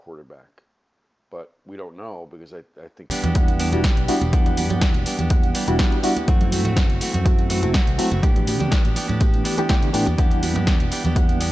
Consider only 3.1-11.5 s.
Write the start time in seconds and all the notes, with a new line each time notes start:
Already playing: G3 B3 D4 E4 F#5
3.11 E3 B3 D4 G4, muted fingered electric bass stroke, open hi-hat, tambourine
3.24 E2 B3 D4 G4, closed hi-hat, tambourine, low conga
3.35 G3 B3 D4 E4 F#5, kick, closed hi-hat, tambourine, high conga
3.48 closed hi-hat, tambourine
3.59 E3 B3 D4 G4, open hi-hat, tambourine
3.72 E1 G3 B3 D4 E4 F#4 G4, closed hi-hat, tambourine, high conga
3.84 E3 B3 D4 G4, kick, snare, closed hi-hat
3.97 B1, closed hi-hat, tambourine
4.08 E3 G3 B3 D4 E4 F#4 G4, muted fingered electric bass stroke, open hi-hat, tambourine
4.21 E1, closed hi-hat, tambourine, high conga
4.32 E2 E3 G3 B3 D4 E4 G4 F#5, kick, closed hi-hat, tambourine
4.46 closed hi-hat, tambourine, low conga
4.56 E3 B3 D4 G4, open hi-hat, tambourine, high conga
4.70 G2 B3 D4 G4, closed hi-hat, tambourine, low conga
4.81 E2 E3 B3 D4 G4, kick, snare, closed hi-hat, tambourine
4.94 E1 B3 D4 G4, closed hi-hat, tambourine, high conga
5.05 E3 B3 D4 G4, muted fingered electric bass stroke, open hi-hat, tambourine
5.18 E2 B3 D4 G4, closed hi-hat, tambourine, low conga
5.30 G3 B3 D4 E4 F#5, kick, closed hi-hat, tambourine, high conga
5.43 closed hi-hat, tambourine
5.54 E3 B3 D4 G4, open hi-hat, tambourine
5.67 E1 G3 B3 D4 E4 F#4 G4, closed hi-hat, tambourine, high conga
5.79 E3 G3 B3 D4 E4 F#4 G4, kick, snare, closed hi-hat, tambourine
5.92 closed hi-hat, tambourine
6.03 E3 G3 B3 D4 E4 F#4 G4, open hi-hat, tambourine
6.17 closed hi-hat, tambourine, high conga
6.27 F#2 E3 F#3 A3 C4 E4 F#4, kick, closed hi-hat, tambourine
6.41 closed hi-hat, tambourine, low conga
6.52 E3 A3 C4 F#4, open hi-hat, tambourine, high conga
6.65 A2 A3 C4 F#4, closed hi-hat, tambourine, low conga
6.76 F#2 E3 A3 C4, kick, snare, closed hi-hat
6.89 F#1 A3 C4 F#4, closed hi-hat, tambourine, high conga
7.00 E3 A3 C4 F#4, muted fingered electric bass stroke, open hi-hat, tambourine
7.13 F#2 A3 C4 F#4, closed hi-hat, tambourine, low conga
7.25 F#3 A3 C4 E4 F#4, kick, closed hi-hat, tambourine, high conga
7.39 closed hi-hat, tambourine
7.49 E3 A3 C4 F#4, open hi-hat, tambourine
7.62 F#1 F#3 A3 C4 E4 F#4, closed hi-hat, tambourine, high conga
7.73 E3 A3 C4 F#4, kick, snare, closed hi-hat, tambourine
7.87 C2, closed hi-hat, tambourine
7.98 E3 F#3 A3 C4 E4 F#4, muted fingered electric bass stroke, open hi-hat, tambourine
8.11 F#1, closed hi-hat, tambourine, high conga
8.22 A2 E3 A3 B3 D4 G4, kick, closed hi-hat, tambourine
8.36 closed hi-hat, tambourine, low conga
8.47 E3 B3 D4 G4, open hi-hat, tambourine, high conga
8.59 D3 B3 D4 G4, closed hi-hat, tambourine, low conga
8.71 A2 E3 B3 D4 G4, kick, snare, closed hi-hat
8.84 A1 B3 D4 G4, closed hi-hat, tambourine, high conga
8.95 E3 B3 D4 G4, muted fingered electric bass stroke, open hi-hat, tambourine
9.08 A2 B3 D4 G4, closed hi-hat, tambourine, low conga
9.20 E3 A3 B3 D4 G4, kick, closed hi-hat, tambourine, high conga
9.34 closed hi-hat, tambourine
9.44 E3 B3 D4 G4, open hi-hat, tambourine
9.57 E3 A3 B3 D4 G4, closed hi-hat, tambourine, high conga
9.69 E3 A3 B3 D4 G4, kick, snare, closed hi-hat, tambourine
9.82 D3, closed hi-hat, tambourine
9.93 A2 E3 A3 B3 D4 G4, open hi-hat, tambourine
10.06 E2 B3 D4 G4, closed hi-hat, tambourine, high conga
10.18 E2 E3 G3 B3 D4 E4 G4 F#5, kick, closed hi-hat, tambourine
10.31 closed hi-hat, tambourine, low conga
10.42 E3 B3 D4 G4, open hi-hat, tambourine, high conga
10.55 G2 B3 D4 G4, closed hi-hat, tambourine, low conga
10.67 E2 E3 B3 D4 G4, kick, snare, closed hi-hat
10.80 E1 B3 D4 G4, closed hi-hat, tambourine, high conga
10.91 E3 B3 D4 G4, muted fingered electric bass stroke, open hi-hat, tambourine
11.04 E2 B3 D4 G4, closed hi-hat, tambourine, low conga
11.16 G3 B3 D4 E4 F#5, kick, closed hi-hat, tambourine, high conga
11.29 closed hi-hat, tambourine
11.40 E3 B3 D4 G4, open hi-hat, tambourine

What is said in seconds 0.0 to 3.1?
quarterback. But we don't know because I, I think